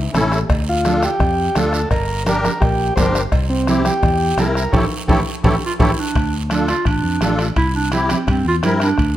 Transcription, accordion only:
0.13 0.39 C#4 medium
0.13 0.39 E4 medium
0.13 0.39 A4 loud
0.85 1.10 D4 medium
0.85 1.10 F4 medium
0.85 1.10 A4 medium
1.55 1.80 D4 medium
1.55 1.80 F4 medium
1.55 1.81 A4 medium
2.26 2.51 D4 medium
2.26 2.51 G4 medium
2.26 2.51 A#4 medium
2.97 3.22 D4 medium
2.97 3.22 G4 medium
2.97 3.22 A#4 medium
3.67 3.92 C4 medium
3.67 3.93 E4 medium
3.67 3.93 G4 medium
4.38 4.63 C4 medium
4.38 4.63 E4 medium
4.38 4.63 A#4 medium
4.74 4.86 E4 medium
4.74 4.85 G4 loud
4.74 4.86 A4 medium
5.09 5.21 E4 medium
5.09 5.21 G4 loud
5.09 5.21 A4 loud
5.44 5.56 E4 medium
5.44 5.56 G4 medium
5.44 5.56 A4 medium
5.79 5.91 E4 medium
5.79 5.91 G4 medium
5.79 5.91 A4 medium
6.50 6.75 D4 medium
6.50 6.75 F4 medium
6.50 6.76 A4 medium
7.21 7.46 D4 medium
7.21 7.47 F4 medium
7.21 7.47 A4 medium
7.92 8.17 C4 medium
7.92 8.17 E4 medium
7.92 8.17 G4 medium
8.63 8.88 C4 medium
8.63 8.89 E4 medium
8.63 8.89 A#4 medium

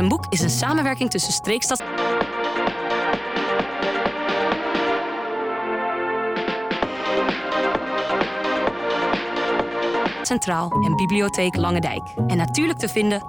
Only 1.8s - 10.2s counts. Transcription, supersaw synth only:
1.80 1.95 F3 medium
1.80 1.95 A#3 medium
1.80 1.95 D4 medium
1.80 1.95 A#4 medium
1.80 1.95 F5 medium
1.98 2.07 F3 medium
1.98 2.07 A#3 medium
1.98 2.07 D4 medium
1.98 2.07 A#4 medium
1.98 2.07 D5 loud
2.09 2.18 F3 medium
2.09 2.18 A#3 medium
2.09 2.18 D4 medium
2.09 2.18 A#4 medium
2.09 2.18 F5 medium
2.21 2.31 D4 medium
2.32 2.46 F3 medium
2.32 2.46 A#3 medium
2.32 2.46 D4 medium
2.32 2.46 A#4 medium
2.32 2.46 D5 loud
2.56 2.65 F3 medium
2.56 2.65 A#3 medium
2.56 2.65 D4 medium
2.56 2.65 A#4 medium
2.56 2.65 F5 medium
2.67 2.87 F3 medium
2.67 2.87 A#3 medium
2.67 2.87 G5 medium
2.90 2.99 F3 loud
2.90 2.99 A#3 medium
2.90 2.99 D4 medium
2.90 2.99 A#4 medium
2.90 2.99 D5 loud
3.02 3.10 F3 medium
3.02 3.10 A#3 medium
3.02 3.10 D4 medium
3.02 3.10 A#4 medium
3.02 3.10 G5 medium
3.13 3.45 G3 medium
3.48 3.58 G3 medium
3.48 3.58 A#3 medium
3.48 3.58 D4 medium
3.48 3.58 A#4 medium
3.48 3.58 D5 medium
3.59 3.80 D4 medium
3.59 3.80 A#4 medium
3.82 3.91 G3 medium
3.82 3.91 A#3 medium
3.82 3.91 D4 medium
3.82 3.91 A#4 medium
3.82 3.91 D5 medium
3.94 4.03 G3 medium
3.94 4.03 A#3 medium
3.94 4.03 D4 medium
3.94 4.03 A#4 medium
3.94 4.03 F5 medium
4.05 4.37 G3 medium
4.05 4.37 A#3 medium
4.05 4.37 D4 medium
4.05 4.37 A#4 medium
4.05 4.37 D5 medium
4.40 4.50 G3 medium
4.40 4.50 A#3 medium
4.40 4.50 D4 medium
4.40 4.50 A#4 medium
4.40 4.50 D5 medium
4.52 4.72 G3 medium
4.52 4.72 A#3 medium
4.52 4.72 D4 medium
4.52 4.72 A#4 medium
4.52 4.72 F5 medium
4.75 4.84 G3 medium
4.75 4.84 A#3 medium
4.75 4.84 D4 medium
4.75 4.84 A#4 medium
4.75 4.84 D5 loud
4.86 4.95 G3 medium
4.86 4.95 A#3 medium
4.86 4.95 D4 medium
4.86 4.95 A#4 medium
4.86 4.95 F5 medium
6.82 7.14 G3 medium
6.82 7.14 C4 medium
6.82 7.14 D#4 medium
6.82 7.14 C5 medium
6.82 7.14 D#5 loud
7.17 7.27 G3 loud
7.17 7.27 C4 medium
7.17 7.27 D#4 medium
7.17 7.27 C5 medium
7.17 7.27 D#5 loud
7.52 7.60 G3 medium
7.52 7.60 C4 medium
7.52 7.60 D#4 medium
7.52 7.60 C5 medium
7.52 7.60 D#5 loud
7.63 7.72 G3 medium
7.63 7.72 C4 medium
7.63 7.72 D#4 medium
7.63 7.72 C5 medium
7.63 7.72 F5 medium
7.75 7.85 G3 medium
7.75 7.85 C4 medium
7.75 7.85 D#4 medium
7.75 7.85 C5 medium
7.75 7.85 F5 medium
7.86 8.00 G3 loud
7.86 8.00 C4 medium
7.86 8.00 D#4 medium
7.86 8.00 C5 medium
7.86 8.00 D#5 loud
8.09 8.19 G3 medium
8.09 8.19 C4 medium
8.09 8.19 D#4 medium
8.09 8.19 C5 medium
8.09 8.19 F5 medium
8.21 8.41 G3 medium
8.21 8.41 C4 medium
8.21 8.41 D#4 medium
8.21 8.41 C5 medium
8.21 8.41 G5 loud
8.44 8.53 G3 loud
8.44 8.53 C4 medium
8.44 8.53 D#4 medium
8.44 8.53 C5 medium
8.44 8.53 D#5 loud
8.55 8.64 G3 medium
8.55 8.64 C4 medium
8.55 8.64 D#4 medium
8.55 8.64 C5 medium
8.55 8.64 G5 medium
8.67 8.99 F3 medium
8.67 8.99 A#3 medium
8.67 8.99 D4 medium
8.67 8.99 A#4 medium
8.67 8.99 D5 loud
9.02 9.11 F3 loud
9.02 9.11 A#3 medium
9.02 9.11 D4 medium
9.02 9.11 A#4 medium
9.02 9.11 D5 loud
9.13 9.34 F3 medium
9.13 9.34 A#3 medium
9.13 9.34 D4 medium
9.13 9.34 A#4 medium
9.13 9.34 F5 medium
9.36 9.45 F3 medium
9.36 9.45 A#3 medium
9.36 9.45 D4 medium
9.36 9.45 A#4 medium
9.36 9.45 D5 loud
9.48 9.57 F3 medium
9.48 9.57 A#3 medium
9.48 9.57 D4 medium
9.48 9.57 A#4 medium
9.48 9.57 F5 medium
9.59 9.69 F3 medium
9.59 9.69 A#3 medium
9.59 9.69 D4 medium
9.59 9.69 A#4 medium
9.71 9.85 F3 medium
9.71 9.85 A#3 medium
9.71 9.85 D4 medium
9.71 9.85 A#4 medium
9.71 9.85 D5 loud
9.94 10.04 F3 medium
9.94 10.04 A#3 medium
9.94 10.04 D4 medium
9.94 10.04 A#4 medium
9.94 10.04 F5 medium

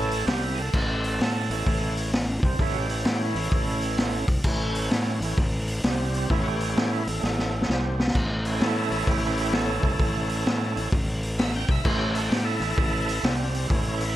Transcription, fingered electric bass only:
0.00 0.24 A1 medium
0.27 0.71 C2 medium
0.73 1.17 A1 medium
1.20 1.48 A2 medium
1.50 1.65 A1 medium
1.66 2.39 A1 loud
2.43 2.58 C2 loud
2.59 3.03 A1 loud
3.05 3.34 A2 medium
3.35 3.51 A1 medium
3.52 4.25 A1 medium
4.28 4.43 C2 loud
4.44 4.88 A1 loud
4.91 5.19 A2 loud
5.21 5.36 A1 medium
5.37 5.81 A1 loud
5.84 6.27 C2 medium
6.30 6.73 A1 loud
6.77 7.05 A2 medium
7.07 7.22 A1 medium
7.23 7.66 A1 loud
7.69 8.12 C2 medium
8.15 8.58 A1 loud
8.61 8.89 A2 medium
8.91 9.06 A1 medium
9.07 9.80 A1 medium
9.83 9.98 C2 medium
9.99 10.43 A1 loud
10.46 10.74 A2 medium
10.77 10.92 A1 medium
10.92 11.65 A1 medium
11.69 11.84 C2 loud
11.85 12.28 A1 loud
12.31 12.59 A2 medium
12.60 12.76 A1 medium
12.77 13.21 A1 loud
13.23 13.67 C2 loud
13.70 14.13 A1 loud

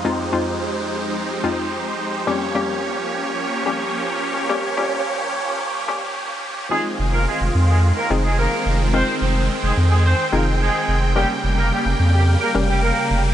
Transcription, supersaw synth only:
0.00 2.23 F2 medium
0.00 2.23 G#3 medium
0.00 2.23 D#4 medium
0.00 2.23 C5 medium
0.05 6.67 G4 medium
2.27 6.68 F3 medium
2.27 6.68 A#3 medium
2.27 6.68 C#4 medium
2.27 6.68 C#5 loud
6.72 11.12 D#3 medium
6.72 11.12 G#3 medium
6.72 11.12 C4 medium
6.72 8.92 F4 loud
8.94 13.34 G5 loud
11.16 13.34 C#3 medium
11.16 13.34 G3 medium
11.16 13.34 A#3 medium

